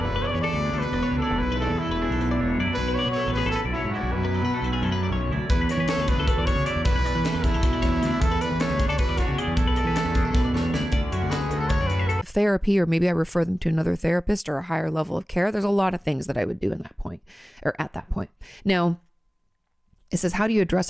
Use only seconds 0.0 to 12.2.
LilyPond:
<<
  \new Staff \with { instrumentName = "Clean electric guitar" } { \time 7/8 \key e \mixolydian \tempo 4 = 154 r16 b'16 d''16 b'16 a'16 b'16 gis'16 a'16 b'16 d''16 cis''8 d''8 | r16 b'16 d''16 b'16 a'16 b'16 gis'16 a'16 b'16 d''16 cis''8 d''8 | r16 b'16 d''16 b'16 a'16 b'16 gis'16 a'16 b'16 d''16 cis''8 d''8 | r16 b'16 d''16 b'16 a'16 b'16 gis'16 a'16 b'16 d''16 cis''8 d''8 |
r16 b'16 d''16 b'16 a'16 b'16 gis'16 a'16 b'16 d''16 cis''8 d''8 | r16 b'16 d''16 b'16 a'16 b'16 gis'16 a'16 b'16 d''16 cis''8 d''8 | r16 b'16 d''16 b'16 a'16 b'16 gis'16 a'16 b'16 d''16 cis''8 d''8 | r16 b'16 d''16 b'16 a'16 b'16 gis'16 a'16 b'16 d''16 cis''8 d''8 |
d''8 e''16 d''16 b'8 a'16 a'16 cis''16 d''8 e''16 a'16 r16 | }
  \new Staff \with { instrumentName = "Trumpet" } { \time 7/8 \key e \mixolydian b'8 cis''32 d''32 cis''16 d''4 b'4 a'8 | b'8 a'8 e'2 r8 | b'8 cis''8 cis''8 b'8 a'8 e'8 fis'8 | b'2 r4. |
b'8 cis''8 cis''8 b'8 a'8 cis''8 d''8 | b'4. e'2 | a'8 b'8 cis''8. d''16 b'8 fis'8 gis'8 | a'2. r8 |
r8 fis'8 gis'8. a'16 cis''8 b'8 a'8 | }
  \new Staff \with { instrumentName = "Clean electric guitar" } { \time 7/8 \key e \mixolydian << { r4 a8 d'4 d'8 e'8~ | e'4 a8 d'4 d'8 e'8~ | e'4 a8 cis'4 cis'8 e'8~ | e'4 a8 cis'4 cis'8 e'8~ |
e'4 a8 d'4 d'8 e'8~ | e'4 a8 d'4 d'8 d'8 | r4 a8 d'4 d'8 e'8~ | e'4 a8 d'4 d'8 e'8 |
cis'8 cis'8 fis'8 fis'8 cis'8 fis'8 fis'8 | } \\ { <e, e>8 e4. b,4. | e,8 e4. b,4. | b,8 fis4. fis,4. | b,8 fis4. fis,4. |
e,8 e4. b,4. | e,8 e4. b,4. | e,8 e4. b,4. | e,8 e4. b,4. |
d4. a4 a,4 | } >> }
  \new Staff \with { instrumentName = "Fingered electric bass" } { \clef bass \time 7/8 \key e \mixolydian e,,8 r16 e,16 r16 d,8 d,16 r16 e,,16 r16 cis,16 r16 e,,16 | b,,8. e,16 r16 e,,8 b,,8. e,,8 fis,16 r16 | b,,8 r16 b,16 r16 a,,8 a,,16 r16 b,,16 r16 gis,16 r16 b,,16 | fis,8. b,16 r16 b,,8 fis,8. b,,8 d,16 r16 |
e,8 r16 e16 r16 d,8 d,16 r16 e,16 r16 cis16 r16 e,16 | b,,8. e16 r16 e,8 b,,8. e,8 d,16 r16 | e,8 r16 e16 r16 d,8 d,16 r16 e,16 r16 cis16 r16 e,16 | b,,8. e16 r16 e,8 b,,8. e,8 d,16 r16 |
d,16 r16 fis,16 d,8. d,8. fis,4~ fis,16 | }
  \new DrumStaff \with { instrumentName = "Drums" } \drummode { \time 7/8 r4 r4 r4. | r4 r4 r4. | r4 r4 r4. | r4 r4 r4. |
<hh bd>8 <hh sn>8 <hh sn>8 <hh bd>8 <hh bd>8 <hh bd>8 hh8 | <hh bd>8 hh8 <hh sn>8 <hh bd sn>8 <hh bd>8 <hh bd sn>8 <hh sn>8 | <hh bd>8 hh8 <hh sn>8 <hh bd sn>8 <hh bd>8 <hh bd sn>8 hh8 | <hh bd>8 hh8 <hh sn>8 <hh bd sn>8 <bd sn>8 sn8 sn8 |
<hh bd>8 hh8 <hh sn>8 hh8 <hh bd>8 hh8 hh8 | }
>>